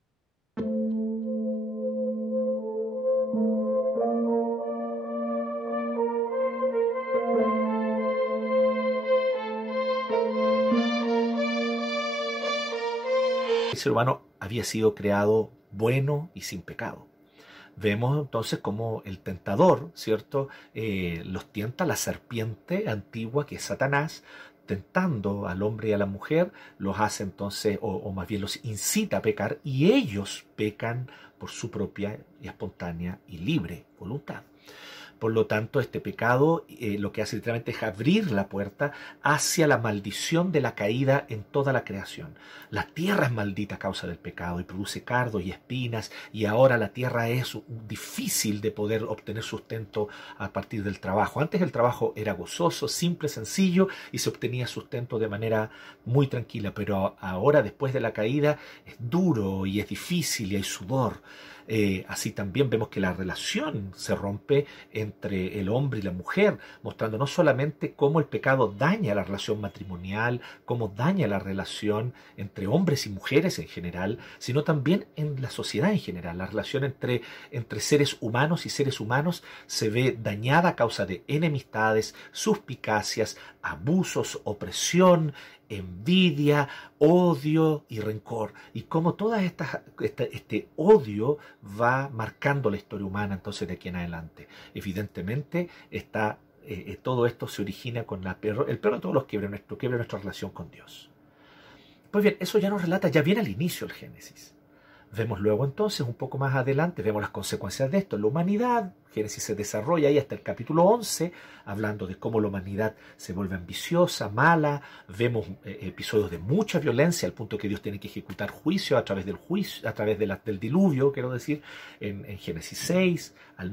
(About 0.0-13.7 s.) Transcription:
0.57 synth keys A3 A4 C5, violin section C5 C6
0.63 synth keys E5
0.91 violin section A4 A5
1.23 violin section C5 C6
1.66 violin section C5 C6
2.29 violin section C5 C6
2.60 violin section A4 A5
2.93 violin section C5 C6
3.33 synth keys A3 A4 C5 E5, violin section A#4 A#5
3.55 violin section C5 C6
3.95 synth keys A#3 A#4 D5, violin section D5 D6
4.01 synth keys F5
4.29 violin section A#4 A#5
4.61 violin section D5 D6
5.03 violin section D5 D6
5.67 violin section D5 D6
5.98 violin section A#4 A#5
6.30 violin section C5 C6
6.72 violin section A#4 A#5
6.94 violin section C5 C6
7.14 synth keys A#3 A#4 D5 F5
7.33 synth keys A3 A4 C5, violin section C5
7.37 synth keys E5, violin section C6
7.67 violin section A4 A5
8.00 violin section C5 C6
8.42 violin section C5 C6
9.05 violin section C5 C6
9.36 violin section A4 A5
9.69 violin section C5 C6
10.09 synth keys A3 A4 C5 E5, violin section A#4 A#5
10.31 violin section C5 C6
10.71 synth keys A#3 A#4 D5, violin section D5 D6
10.77 synth keys F5
11.05 violin section A#4 A#5
11.37 violin section D5 D6
11.79 violin section D5 D6
12.43 violin section D5 D6
12.74 violin section A#4 A#5
13.07 violin section C5 C6
13.28 reverse cymbal
13.49 violin section A#4 A#5

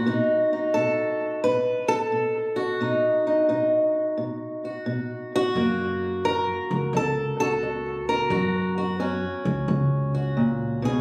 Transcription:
Already playing: steel-string acoustic guitar F#4
0.06 steel-string acoustic guitar B2 D#4
0.53 steel-string acoustic guitar D#4
0.74 steel-string acoustic guitar B2 A4
1.44 steel-string acoustic guitar B2 B4
1.88 steel-string acoustic guitar A4
2.12 steel-string acoustic guitar B2
2.56 steel-string acoustic guitar F#4
2.81 steel-string acoustic guitar B2 D#4
3.27 steel-string acoustic guitar D#4
3.49 steel-string acoustic guitar B2 D#4
4.18 steel-string acoustic guitar B2
4.65 steel-string acoustic guitar F#4
4.86 steel-string acoustic guitar B2
5.36 steel-string acoustic guitar F#4
5.55 upright bass F#2, steel-string acoustic guitar F#2 A#3
6.25 steel-string acoustic guitar F#2 A#4
6.71 upright bass C#2
6.93 upright bass C#2, steel-string acoustic guitar F#2 A4
7.40 steel-string acoustic guitar F#4 A4
7.63 steel-string acoustic guitar F#2
8.09 steel-string acoustic guitar A#4
8.30 upright bass F#2, steel-string acoustic guitar F#2 F#4
8.78 steel-string acoustic guitar F#4
9.00 steel-string acoustic guitar F#2 C#4
9.45 upright bass C#2
9.68 upright bass C#2, steel-string acoustic guitar F#2
10.14 steel-string acoustic guitar F#4
10.37 steel-string acoustic guitar A#2
10.82 steel-string acoustic guitar B2 G#4

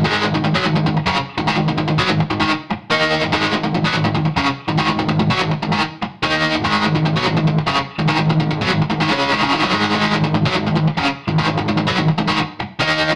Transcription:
0.04 overdriven electric guitar G#2 D#3 G#3
0.23 overdriven electric guitar G#2 D#3
0.34 overdriven electric guitar G#2 D#3
0.44 overdriven electric guitar G#2 D#3
0.54 overdriven electric guitar B2 F#3
0.65 overdriven electric guitar G#2 D#3
0.75 overdriven electric guitar G#2 D#3
0.86 overdriven electric guitar G#2 D#3
0.97 muted overdriven electric guitar stroke
1.06 overdriven electric guitar F#2 C#3
1.17 muted overdriven electric guitar stroke
1.38 overdriven electric guitar G#2 D#3
1.48 overdriven electric guitar G#2 D#3
1.57 overdriven electric guitar G#2 D#3
1.68 overdriven electric guitar G#2 D#3
1.78 overdriven electric guitar G#2 D#3
1.88 overdriven electric guitar G#2 D#3
1.98 overdriven electric guitar B2 F#3
2.09 overdriven electric guitar G#2 D#3
2.20 muted overdriven electric guitar stroke
2.30 overdriven electric guitar G#2 D#3
2.40 overdriven electric guitar G#2 D#3
2.51 muted overdriven electric guitar stroke
2.70 muted overdriven electric guitar stroke
2.90 overdriven electric guitar D#3 A#3 D#4
3.22 overdriven electric guitar G#2 D#3
3.32 overdriven electric guitar G#2 D#3 G#3
3.53 overdriven electric guitar G#2 D#3
3.64 overdriven electric guitar G#2 D#3
3.75 overdriven electric guitar G#2 D#3
3.85 overdriven electric guitar B2 F#3
3.95 overdriven electric guitar G#2 D#3
4.05 overdriven electric guitar G#2 D#3
4.15 overdriven electric guitar G#2 D#3
4.26 muted overdriven electric guitar stroke
4.37 overdriven electric guitar F#2 C#3
4.47 muted overdriven electric guitar stroke
4.68 overdriven electric guitar G#2 D#3
4.77 overdriven electric guitar G#2 D#3
4.89 overdriven electric guitar G#2 D#3
4.99 overdriven electric guitar G#2 D#3
5.08 overdriven electric guitar G#2 D#3
5.19 overdriven electric guitar G#2 D#3
5.30 overdriven electric guitar B2 F#3
5.41 overdriven electric guitar G#2 D#3
5.52 muted overdriven electric guitar stroke
5.63 overdriven electric guitar G#2 D#3
5.72 overdriven electric guitar G#2 D#3
5.82 muted overdriven electric guitar stroke
6.03 muted overdriven electric guitar stroke
6.23 overdriven electric guitar D#3 A#3 D#4
6.55 overdriven electric guitar G#2 D#3
6.64 overdriven electric guitar G#2 D#3 G#3
6.85 overdriven electric guitar G#2 D#3
6.95 overdriven electric guitar G#2 D#3
7.05 overdriven electric guitar G#2 D#3
7.16 overdriven electric guitar B2 F#3
7.26 overdriven electric guitar G#2 D#3
7.37 overdriven electric guitar G#2 D#3
7.47 overdriven electric guitar G#2 D#3
7.58 muted overdriven electric guitar stroke
7.67 overdriven electric guitar F#2 C#3
7.78 muted overdriven electric guitar stroke
7.99 overdriven electric guitar G#2 D#3
8.08 overdriven electric guitar G#2 D#3
8.18 overdriven electric guitar G#2 D#3
8.29 overdriven electric guitar G#2 D#3
8.40 overdriven electric guitar G#2 D#3
8.51 overdriven electric guitar G#2 D#3
8.61 overdriven electric guitar B2 F#3
8.71 overdriven electric guitar G#2 D#3
8.82 muted overdriven electric guitar stroke
8.90 overdriven electric guitar G#2 D#3
9.01 overdriven electric guitar G#2 D#3
9.12 overdriven electric guitar C#3 G#3 C#4
9.32 overdriven electric guitar G#2 D#3
9.43 overdriven electric guitar F#2 C#3
9.53 overdriven electric guitar G#2 D#3
9.63 overdriven electric guitar B2 F#3
9.73 overdriven electric guitar G#2 D#3 G#3
9.94 overdriven electric guitar G#2 D#3 G#3
10.14 overdriven electric guitar G#2 D#3
10.24 overdriven electric guitar G#2 D#3
10.34 overdriven electric guitar G#2 D#3
10.45 overdriven electric guitar B2 F#3
10.55 overdriven electric guitar G#2 D#3
10.66 overdriven electric guitar G#2 D#3
10.75 overdriven electric guitar G#2 D#3
10.87 muted overdriven electric guitar stroke
10.97 overdriven electric guitar F#2 C#3
11.07 muted overdriven electric guitar stroke
11.28 overdriven electric guitar G#2 D#3
11.38 overdriven electric guitar G#2 D#3
11.48 overdriven electric guitar G#2 D#3
11.57 overdriven electric guitar G#2 D#3
11.68 overdriven electric guitar G#2 D#3
11.77 overdriven electric guitar G#2 D#3
11.87 overdriven electric guitar B2 F#3
11.98 overdriven electric guitar G#2 D#3
12.08 muted overdriven electric guitar stroke
12.18 overdriven electric guitar G#2 D#3
12.28 overdriven electric guitar G#2 D#3
12.41 muted overdriven electric guitar stroke
12.60 muted overdriven electric guitar stroke
12.79 overdriven electric guitar D#3 A#3 D#4
13.11 overdriven electric guitar G#2 D#3

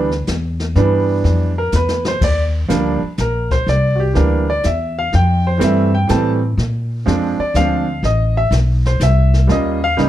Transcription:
Already playing: upright bass D2
0.11 snare
0.27 upright bass E2, snare, hi-hat pedal
0.60 snare
0.76 upright bass G2, grand piano E3 G3 B3 D4, brush sweep, snare
1.24 upright bass F2, snare
1.58 grand piano A#4
1.72 upright bass E2, grand piano B4, snare, hi-hat pedal
1.89 snare
2.05 grand piano C5, snare
2.21 upright bass D#2, grand piano D5, brush sweep, kick, snare, crash
2.68 upright bass D2, grand piano F3 G3 A#3 D4, snare, hi-hat pedal
3.02 muted upright bass stroke
3.17 upright bass A#1, grand piano A#4, snare, hi-hat pedal
3.51 grand piano C5, kick, snare
3.67 upright bass C2, grand piano D5, brush sweep, snare
3.95 grand piano F#4
4.00 grand piano G4
4.14 upright bass D2, grand piano E3 G3 A#3 D4 A#4, snare
4.50 grand piano D5
4.63 upright bass E2, grand piano E5, snare, hi-hat pedal
4.99 grand piano F5
5.12 upright bass F2, grand piano G5, brush sweep, snare
5.47 grand piano C5
5.58 upright bass G2, grand piano E3 G3 A3 C4, snare, hi-hat pedal
5.64 grand piano E5
5.95 grand piano G5
6.08 upright bass A2, grand piano E3 G3 A3 C4 A5, snare, hi-hat pedal
6.57 upright bass A#2, brush sweep, snare
7.06 upright bass F2, grand piano F3 G#3 C4 D4, snare
7.39 grand piano D5, muted upright bass stroke
7.54 upright bass D2, grand piano F3 G#3 C4 D4 F5, snare, hi-hat pedal
8.03 upright bass A1, grand piano D#5, brush sweep, snare
8.37 grand piano E5
8.51 upright bass B1, snare, hi-hat pedal
8.86 grand piano C5, snare
9.00 upright bass C2, grand piano E5, snare, hi-hat pedal
9.34 snare
9.47 upright bass D#2, grand piano G3 A#3 C#4 F4, brush sweep, snare
9.52 grand piano D#5
9.84 grand piano F5
9.97 upright bass C#2, grand piano G3 A#3 C#4 D#4, snare

